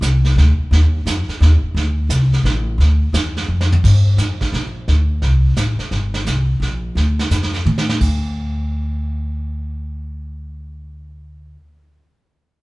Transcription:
0.01 C2, snare, hi-hat pedal
0.25 snare
0.36 D2, snare
0.58 muted upright bass stroke
0.71 D#2, brush sweep, snare
1.06 F2, snare, hi-hat pedal
1.28 muted upright bass stroke, snare
1.40 D#2, snare
1.63 muted upright bass stroke
1.74 D2, brush sweep, snare
2.09 C2, snare, hi-hat pedal
2.33 snare
2.43 A1, snare
2.78 D2, brush sweep, snare
3.13 E2, snare, hi-hat pedal
3.37 snare
3.48 F2
3.61 snare
3.72 floor tom
3.84 G2, brush sweep, kick, snare, crash
4.17 F2, snare, hi-hat pedal
4.40 muted upright bass stroke, kick, snare
4.53 A#1, snare
4.88 D2, brush sweep, snare
5.22 C2, snare
5.57 A1, snare, hi-hat pedal
5.79 muted upright bass stroke, snare
5.91 G1, brush sweep, snare
6.14 snare
6.25 C2, snare, hi-hat pedal
6.60 A#1, snare
6.95 D2, brush sweep, snare
7.19 snare
7.30 F2, snare, hi-hat pedal
7.43 snare
7.54 snare
7.66 A2, high tom
7.78 snare
7.89 snare
8.01 D2, kick, crash

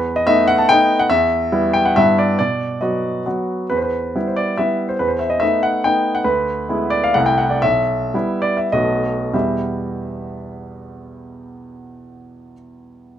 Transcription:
Already playing: E2 B4
0.16 D#5
0.27 A3 B3 D#4 E5
0.48 F#5
0.58 A5
0.69 A3 B3 D#4 G5
0.99 F#5
1.10 E2 E5
1.52 G3 B3 E4
1.73 G5
1.85 F#5
1.96 G2 G3 B3 E4 E5
2.19 D5
2.39 B2 D5
2.81 F#3 B3 F#4 D#5
3.26 F#3 B3 F#4
3.70 E2 B4
3.77 C5
3.82 B4
4.16 G3 B3 E4
4.27 C5
4.36 D5
4.58 G3 B3 E4 E5
4.88 C5
4.99 E2 B4
5.08 C5
5.19 E5
5.30 D#5
5.40 A3 B3 D#4 E5
5.63 F#5
5.84 A3 B3 D#4 G5
6.15 F#5
6.24 D2 B4
6.69 G#3 B3 E4
6.90 D5
7.04 F5
7.14 C2 A3 E4 F#5
7.26 G5
7.38 F#5
7.50 D5
7.62 B1 E5
8.14 G3 B3 E4
8.42 D5
8.57 E5
8.72 B1 A3 B3 F#4 D#5
9.33 E2 B2 G3 B3 E4 G4 E5

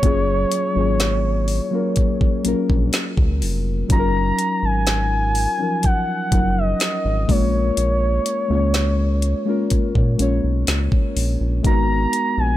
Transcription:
Already playing: C#5, downlifter
0.01 F#1 F#3 A#3 C#4 F4, kick, closed hi-hat
0.06 G#4
0.52 closed hi-hat
0.74 G#1 F#3 A#3 C#4 F4
0.78 G#4
1.00 snare, closed hi-hat
1.48 open hi-hat
1.71 F#3 A#3 C#4 F4
1.75 A#4
1.96 kick, closed hi-hat
2.21 kick
2.43 A#1 F#3 A#3 C#4 F4, closed hi-hat
2.48 A#4
2.70 A#1, kick
2.93 snare, closed hi-hat
3.17 C#2, kick
3.42 F1, open hi-hat
3.88 F#1 F#3 C#4 D#4 F4 A#5, kick, closed hi-hat
3.93 G#4
3.99 A#4
4.39 closed hi-hat
4.63 G#1 G#5
4.87 snare, closed hi-hat
5.35 open hi-hat
5.58 F3 F#3 C#4 D#4
5.62 A#4
5.83 F#5, kick, closed hi-hat
6.30 F#1 F#3 C#4 D#4 F4, kick, closed hi-hat
6.35 A#4
6.58 D#5
6.80 snare, closed hi-hat
7.05 G#1
7.27 A#1 G#3 A#3 C#4 F4 C#5, kick, open hi-hat
7.32 A#4
7.77 A#1, closed hi-hat
8.26 closed hi-hat
8.48 C#2 G#3 A#3 C#4 F4
8.53 C#5
8.74 snare, closed hi-hat
9.22 closed hi-hat
9.45 G#3 A#3 C#4 F4
9.50 A#4
9.70 kick, closed hi-hat
9.95 A#2, kick
10.18 A#1 G#3 A#3 C#4 F4, closed hi-hat
10.22 C#5
10.44 B1
10.67 C#2, snare, closed hi-hat
10.92 kick
11.16 A#1, open hi-hat
11.41 A#1
11.63 G#1 G#3 B3 D#4 F#4 A#5, kick, closed hi-hat
11.67 A#4
12.13 closed hi-hat
12.38 A#1 G#5

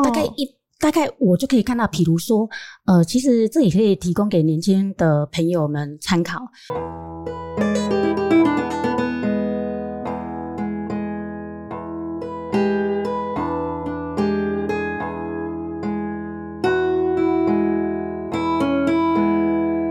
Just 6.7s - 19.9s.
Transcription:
6.75 E2
7.26 B4
7.57 G#3 D5
7.75 B4
7.91 G4
8.03 E4
8.17 G4
8.31 E4
8.39 E2
8.45 D4
8.57 B3
8.70 D4
8.84 B3
8.98 B3
9.23 G#3
10.05 E2 G#3
10.58 G#3
10.90 G#3
11.71 E2
12.21 B4
12.52 G#3 G4
13.05 B4
13.36 E2 D4
13.86 D4
14.17 G#3 G4
14.69 G#4
15.00 E2
15.83 G#3
16.64 E2 F#4
17.17 E4
17.47 G#3
18.32 E2 E4
18.60 C#4
18.87 E4
19.15 G#3 B3

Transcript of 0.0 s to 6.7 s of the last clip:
大概一大概我就可以看到，比如说呃，其实这也可以提供给年轻的朋友们参考。